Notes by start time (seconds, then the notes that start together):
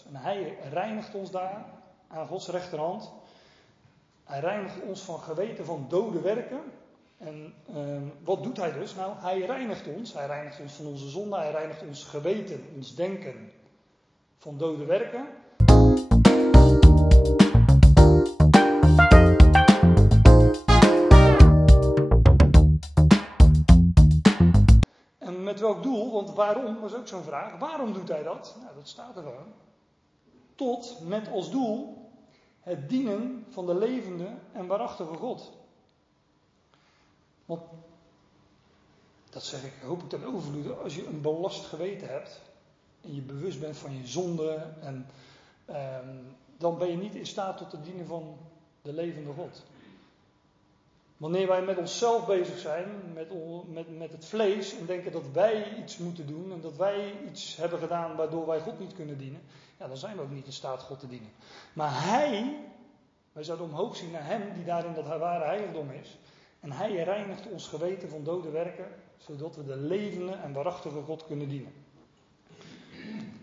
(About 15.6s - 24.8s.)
15.68 A#1 C4 D#4 F4 G#4, kick, closed hi-hat
15.97 closed hi-hat
16.11 A#1, closed hi-hat
16.25 C4 D#4 F4 A#4, snare, clap, closed hi-hat
16.40 closed hi-hat
16.54 C2 D4 D#4 G4 A#4, kick, open hi-hat
16.69 closed hi-hat
16.82 D#2, kick, closed hi-hat
16.97 closed hi-hat
17.11 C2, kick, closed hi-hat
17.25 closed hi-hat
17.40 snare, clap, closed hi-hat
17.54 A#1
17.68 C#2, closed hi-hat
17.83 D2, kick, closed hi-hat
17.97 D#2 D4 F4 G4 A#4, kick, closed hi-hat
18.26 closed hi-hat
18.40 D#2, closed hi-hat
18.54 D4 F4 G4 A#4 G5, snare, clap, closed hi-hat
18.83 D#2, open hi-hat
18.97 F5, closed hi-hat
19.11 F2 D#4 G4 A4 C5 D#5, kick, closed hi-hat
19.26 closed hi-hat
19.40 D#2, kick, closed hi-hat
19.54 G5, closed hi-hat
19.68 snare, clap, closed hi-hat
19.83 F2
19.97 G#1, closed hi-hat
20.11 A1, closed hi-hat
20.25 A#1 D#4 F4 G#4 C5, kick, closed hi-hat
20.40 closed hi-hat
20.54 closed hi-hat
20.68 A#1 D#4 F4 G#4, closed hi-hat
20.82 D#4 F4 G#4 C5, snare, clap, closed hi-hat
20.97 closed hi-hat
21.11 C2 D#4 G4 A#4 D5, kick, open hi-hat
21.26 closed hi-hat
21.39 D#2, kick, closed hi-hat
21.68 C2, kick, closed hi-hat
21.82 closed hi-hat
21.97 high tom
22.11 A#1
22.26 C#2, mid tom
22.40 D2, floor tom
22.54 D#2, kick, closed hi-hat
22.83 closed hi-hat
22.97 D#2, closed hi-hat
23.11 snare, clap
23.40 D#2, kick, closed hi-hat
23.55 closed hi-hat
23.68 F2, kick, closed hi-hat
23.97 D#2, kick, closed hi-hat
24.11 closed hi-hat
24.26 snare, clap
24.40 F2
24.54 G#1, closed hi-hat
24.68 A1, kick, closed hi-hat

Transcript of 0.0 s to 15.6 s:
En hij reinigt ons daar aan Gods rechterhand. Hij reinigt ons van geweten van dode werken. En uh, wat doet hij dus? Nou, hij reinigt ons. Hij reinigt ons van onze zonde. Hij reinigt ons geweten, ons denken van dode werken.